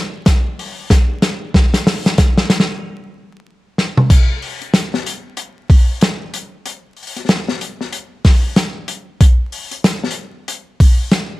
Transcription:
0.26 kick medium
0.26 snare medium
0.26 closed hi-hat medium
0.59 open hi-hat medium
0.90 kick loud
0.90 snare medium
0.90 closed hi-hat medium
1.22 snare medium
1.22 closed hi-hat medium
1.54 kick loud
1.54 snare medium
1.74 snare medium
1.74 closed hi-hat medium
1.87 snare loud
1.87 open hi-hat medium
2.06 snare medium
2.06 closed hi-hat medium
2.18 kick medium
2.18 snare medium
2.18 closed hi-hat medium
2.38 snare medium
2.50 snare loud
2.50 closed hi-hat medium
2.60 snare medium
3.78 snare medium
3.97 mid tom medium
4.10 kick loud
4.10 closed hi-hat medium
4.10 crash loud
4.42 open hi-hat medium
4.62 closed hi-hat medium
4.74 snare loud
4.74 closed hi-hat medium
4.94 snare medium
5.06 closed hi-hat medium
5.37 closed hi-hat medium
5.70 kick loud
5.70 open hi-hat medium
6.01 snare loud
6.01 closed hi-hat medium
6.34 closed hi-hat medium
6.66 closed hi-hat medium
6.97 open hi-hat soft
7.03 open hi-hat soft
7.07 open hi-hat medium
7.16 snare soft
7.16 closed hi-hat medium
7.25 snare soft
7.25 closed hi-hat medium
7.29 snare loud
7.35 snare soft
7.48 snare medium
7.61 closed hi-hat medium
7.81 snare soft
7.93 closed hi-hat medium
8.25 kick loud
8.25 snare medium
8.25 open hi-hat medium
8.56 snare loud
8.56 closed hi-hat medium
8.88 closed hi-hat medium
9.21 kick loud
9.21 closed hi-hat medium
9.52 open hi-hat medium
9.72 closed hi-hat medium
9.84 snare loud
9.84 closed hi-hat medium
10.04 snare soft
10.11 closed hi-hat medium
10.48 closed hi-hat medium
10.80 kick loud
10.80 open hi-hat medium
11.12 snare loud
11.12 closed hi-hat medium

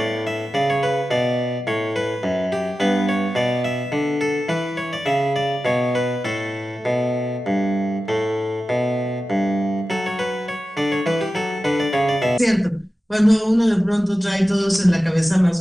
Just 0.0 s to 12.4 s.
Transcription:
0.00 0.43 A2 soft
0.00 2.76 B3 soft
0.00 0.22 D5 medium
0.27 0.55 E5 medium
0.54 0.99 C#3 soft
0.54 0.69 D5 medium
0.70 0.83 C#5 medium
0.83 1.06 B4 medium
1.11 1.56 B2 medium
1.11 1.59 D5 medium
1.67 2.12 A2 medium
1.67 1.91 C#5 medium
1.96 2.44 B4 medium
2.23 2.68 F#2 medium
2.52 2.80 G4 medium
2.80 3.25 G2 medium
2.80 6.22 B3 soft
2.80 3.04 B4 medium
3.09 3.36 C#5 medium
3.35 3.81 B2 medium
3.35 3.60 D5 medium
3.65 4.21 E5 medium
3.92 4.38 D3 medium
4.21 4.49 A4 medium
4.49 4.95 E3 medium
4.49 4.78 B4 medium
4.77 4.92 C#5 medium
4.93 5.07 D5 medium
5.06 5.53 C#3 medium
5.06 5.31 E5 medium
5.36 5.65 D5 medium
5.65 6.13 B2 medium
5.65 5.96 C#5 medium
5.95 6.21 B4 medium
6.25 6.73 A2 medium
6.25 8.05 A3 soft
6.25 9.00 A4 medium
6.85 7.35 B2 soft
7.46 7.96 G2 soft
8.08 8.58 A2 soft
8.08 9.86 A3 soft
8.69 9.17 B2 soft
9.30 9.78 G2 soft
9.90 10.53 F#3 medium
9.90 10.05 A4 medium
10.06 10.20 C#5 medium
10.19 10.44 B4 medium
10.48 10.73 C#5 medium
10.77 10.98 D3 medium
10.77 10.92 D5 medium
10.92 11.06 C#5 medium
11.06 11.27 E3 medium
11.06 11.21 B4 medium
11.21 11.35 G4 medium
11.35 11.56 F#3 medium
11.35 11.60 A4 medium
11.64 11.85 D3 medium
11.64 11.79 B4 medium
11.80 11.94 D5 medium
11.93 12.14 C#3 medium
11.93 12.08 C#5 medium
12.09 12.22 D5 medium
12.22 12.38 B2 medium
12.22 12.38 E5 medium

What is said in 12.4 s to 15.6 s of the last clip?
cierto, cuando uno de pronto trae todos en la cabeza, más